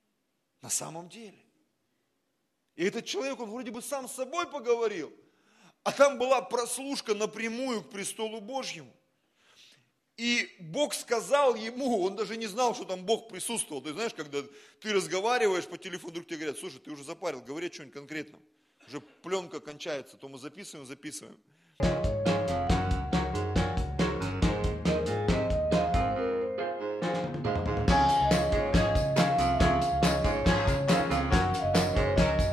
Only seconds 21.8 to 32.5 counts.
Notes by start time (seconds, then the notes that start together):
Already playing: C#3
21.82 A#2 F4 G#4 C#5 D#5, kick, snare, closed hi-hat
22.04 G#2 C#5, kick, closed hi-hat
22.25 G#2 F4 G#4 C#5, snare, closed hi-hat
22.47 F1 F2 F5, snare, closed hi-hat
22.67 F#1 F#2 F#4 A#4 C#5 F#5, kick, snare, closed hi-hat
22.91 C#2, kick, closed hi-hat
23.11 C#2 F#4 G#4 A#4 C#5 F#5, snare, closed hi-hat
23.18 A#4
23.33 F#2 G#2, closed hi-hat
23.55 A#2 F#4 A#4 C#5, kick, snare, closed hi-hat
23.77 C#2, kick, closed hi-hat
23.98 G#2 F#4 A#4 C#5, snare, closed hi-hat
24.20 G1 F#2, snare, closed hi-hat
24.41 G#1 G#2 D#4 G#4 A#4, kick, snare, closed hi-hat
24.49 C5
24.64 D#2, kick, closed hi-hat
24.85 D#2 D#4 G#4 A#4 C5 D#5, snare, closed hi-hat
25.06 G#2 A#2 G#4, closed hi-hat
25.28 C3 D#4 G#4 C5, kick, snare, closed hi-hat
25.32 D#5
25.50 D#2 D#5, kick, closed hi-hat
25.71 G#2 D#4 G#4 C5 D#5 F5, snare, closed hi-hat
25.93 G#1 F2 G#2 F4 G#4 A#4, kick, snare, closed hi-hat
25.99 C5
26.11 F2 C5
26.19 A#4
26.41 C5
26.58 F4 G#4 C5 F5
26.79 G#2
27.01 A#2 F4 F#4 C5, snare
27.08 G#4
27.14 snare
27.24 high tom
27.34 high tom
27.45 G#2 G#4 C5 D#5 F5, mid tom
27.55 mid tom
27.66 G#2 F5, floor tom
27.77 floor tom
27.87 C#2 F2 C#3 C#4 F4 G#4 C#5, kick, snare, crash, tambourine
27.92 G#5
28.09 closed hi-hat, tambourine
28.21 C#2
28.25 D#5
28.31 C#4 F4 G#4 C#5 F5, snare, clap, closed hi-hat, tambourine
28.52 A#1 G#2 C#4 F4 G#4 C#5, kick, closed hi-hat
28.56 C#5
28.73 G#1 F3 C#4 F4 G#4 C#5 D#5, kick, snare, closed hi-hat, tambourine
28.95 C#3, kick, closed hi-hat, tambourine
29.16 D#2 C#4 F4 G#4 C#5 F5, snare, clap, closed hi-hat, tambourine
29.38 C2 F2, snare, closed hi-hat, tambourine
29.54 E5
29.59 C#2 F2 C#3 C#4 F4 G#4 C#5 F5, kick, snare, closed hi-hat
29.82 closed hi-hat, tambourine
29.92 C#2
30.02 C#4 F4 G#4 C#5 D#5 F5, snare, clap, closed hi-hat, tambourine
30.24 A#1 G#2 C#4 F4 G#4 C#5, kick, closed hi-hat, tambourine
30.45 G#1 F3 C#4 F4 G#4 C#5, kick, snare, closed hi-hat, tambourine
30.68 C#3, kick, closed hi-hat, tambourine
30.88 D#2 C#4 F4 G#4 C5 C#5 F5, snare, clap, closed hi-hat, tambourine
30.95 C#5
30.99 muted fingered electric bass stroke
31.10 C#2 F2 G#4 C#5 F5, snare, closed hi-hat, tambourine
31.30 F#1 F#2 C#4 F#4 A#4 C#5 F#5, kick, snare, closed hi-hat, tambourine
31.54 closed hi-hat, tambourine
31.58 D#5 F5
31.63 F#1
31.74 C#4 F#4 A#4 C#5 D#5 F#5, snare, clap, closed hi-hat, tambourine
31.93 F#1 G#2 C#4 F#4 A#4 C5 C#5, kick, closed hi-hat
32.16 C#2 F#3 C#4 F#4 A#4 C#5 D#5, kick, snare, closed hi-hat, tambourine
32.38 F#2, kick, closed hi-hat, tambourine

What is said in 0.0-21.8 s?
На самом деле. И этот человек, он вроде бы сам с собой поговорил, а там была прослушка напрямую к престолу Божьему. И Бог сказал ему, он даже не знал, что там Бог присутствовал. Ты знаешь, когда ты разговариваешь по телефону, вдруг тебе говорят, слушай, ты уже запарил, говори что-нибудь конкретно. Уже пленка кончается, то мы записываем, записываем.